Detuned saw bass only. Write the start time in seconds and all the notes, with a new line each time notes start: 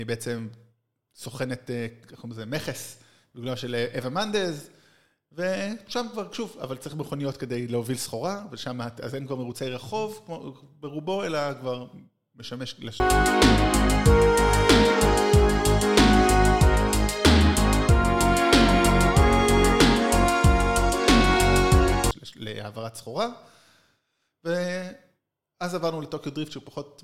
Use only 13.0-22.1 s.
13.10 G#1
13.42 G#1
13.74 G#1
14.06 G#1
14.38 G#1
14.70 G#1
15.02 G#1
15.33 G#1
15.66 G#1
15.97 G#1
16.29 G#1
16.61 G#1
16.93 G#1
17.25 D#2
17.57 G#1
17.89 F#1
18.21 F#1
18.53 F#1
18.85 F#1
19.16 F#1
19.48 F#1
19.80 F#1
20.12 F#1
20.44 F#1
20.76 F#1
21.08 F#1
21.40 F#1
21.72 F#1
22.04 F#1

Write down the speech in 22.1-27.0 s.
להעברת סחורה. ואז עברנו לטוקיו דריפט, שהוא פחות,